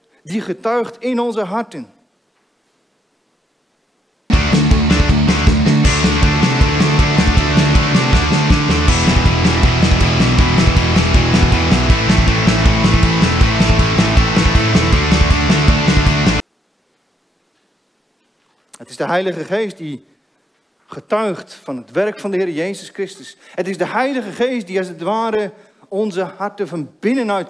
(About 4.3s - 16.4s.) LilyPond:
<<
  \new Staff \with { instrumentName = "Distorted electric guitar" } { \time 4/4 \key d \mixolydian \tempo 4 = 159 <d fis a d' fis'>2.~ <d fis a d' fis'>8 <d fis a d' fis'>8 | <d fis a d' fis'>1 | <d fis a d' fis'>1 | <e g b e'>4. <e g b e'>2~ <e g b e'>8 |
<e g b e'>4. <e g b e'>2~ <e g b e'>8 | <a, e a c' e'>4. <a, e a c' e'>2~ <a, e a c' e'>8 | <a, e a c' e'>4. <a, e a c' e'>2~ <a, e a c' e'>8 | <d a d' fis'>4. <d a d' fis'>2~ <d a d' fis'>8 | }
  \new Staff \with { instrumentName = "Distorted electric guitar" } { \clef bass \time 4/4 \key d \mixolydian <d a d'>8 <d a>8 <d a>8 <d a d'>8 <d a>8 <d a d'>8 <d a>8 <d a>8 | <d a d'>4 <d a d'>8 <d a d'>8 <d a d'>4 <d a d'>8 <d a d'>8 | <d a d'>4 <d a d'>8 <d a d'>8 <d a d'>4 <d a d'>8 <d a d'>8 | <e, b, e>8 <e, b, e>8 <e, b, e>8 <e, b, e>8 <e, b, e>8 <e, b, e>8 <e, b, e>8 <e, b, e>8 |
<e, b, e>8 <e, b, e>8 <e, b, e>8 <e, b, e>8 <e, b, e>8 <e, b, e>8 <e, b, e>8 <e, b, e>8 | <a, e a>8 <a, e a>8 <a, e a>8 <a, e a>8 <a, e a>8 <a, e a>8 <a, e a>8 <a, e a>8 | <a, e a>8 <a, e a>8 <a, e a>8 <a, e a>8 <a, e a>8 <a, e a>8 <a, e a>8 <a, e a>8 | <d a d'>8 <d a d'>8 <d a d'>8 <d a d'>8 <d a d'>8 <d a d'>8 <d a d'>8 <d a d'>8 | }
  \new Staff \with { instrumentName = "Distorted electric guitar" } { \clef bass \time 4/4 \key d \mixolydian <d a d'>8 <d a>8 <d a>8 <d a d'>8 <d a>8 <d a d'>8 <d a>8 <d a>8 | <d a d'>4 <d a d'>8 <d a d'>8 <d a d'>4 <d a d'>8 <d a d'>8 | <d a d'>4 <d a d'>8 <d a d'>8 <d a d'>4 <d a d'>8 <d a d'>8 | <e, b, e>8 <e, b, e>8 <e, b, e>8 <e, b, e>8 <e, b, e>8 <e, b, e>8 <e, b, e>8 <e, b, e>8 |
<e, b, e>8 <e, b, e>8 <e, b, e>8 <e, b, e>8 <e, b, e>8 <e, b, e>8 <e, b, e>8 <e, b, e>8 | <a, e a>8 <a, e a>8 <a, e a>8 <a, e a>8 <a, e a>8 <a, e a>8 <a, e a>8 <a, e a>8 | <a, e a>8 <a, e a>8 <a, e a>8 <a, e a>8 <a, e a>8 <a, e a>8 <a, e a>8 <a, e a>8 | <d a d'>8 <d a d'>8 <d a d'>8 <d a d'>8 <d a d'>8 <d a d'>8 <d a d'>8 <d a d'>8 | }
  \new Staff \with { instrumentName = "Picked electric bass" } { \clef bass \time 4/4 \key d \mixolydian d,8 d,8 d,8 d,8 d,8 d,8 d,8 d8 | d,8 d,8 d,8 c8 d,8 d,8 d8 d,8 | d,8 d,8 d,8 c8 d,8 d,8 d8 dis,8 | e,,8 e,,8 e,,8 e,,8 e,,8 e,,8 e,,8 b,,8 |
e,,8 e,,8 e,,8 e,,8 e,,4 e,8 b,,8 | a,,8 a,,8 a,,8 a,,8 a,,8 a,,8 a,,8 e,,8 | a,,8 a,,8 a,,8 a,,8 a,,4 a,8 e,,8 | d,8 d,8 d,8 d,8 d,8 d,8 d,8 a,,8 | }
  \new DrumStaff \with { instrumentName = "Drums" } \drummode { \time 4/4 <cymc bd>8 sn8 <cymc bd>8 sn16 bd16 <cymc bd>8 sn8 <bd sn>8 sn8 | <cymc bd>8 sn8 <bd cymr>8 sn8 <bd cymr>8 sn8 <bd cymr>8 sn16 bd16 | <bd cymr>8 sn8 <bd cymr>8 sn8 <bd sn>8 sn8 <bd sn>8 sn8 | <cymc bd>8 sn16 bd16 <cymc bd>8 sn8 <cymc bd>8 sn16 bd16 <cymc bd>8 sn8 |
<cymc bd>8 sn16 bd16 <cymc bd>8 sn8 <cymc bd>8 sn16 bd16 <cymc bd>8 sn8 | <cymc bd>8 sn16 bd16 <cymc bd>8 sn8 <cymc bd>8 sn16 bd16 <cymc bd>8 sn8 | <cymc bd>8 sn16 bd16 <cymc bd>8 sn8 <cymc bd>8 sn16 bd16 <cymc bd>8 sn8 | <cymc bd>8 sn16 bd16 <cymc bd>8 sn8 <cymc bd>8 sn16 bd16 <cymc bd>8 sn8 | }
>>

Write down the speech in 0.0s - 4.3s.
Die getuigt in onze harten.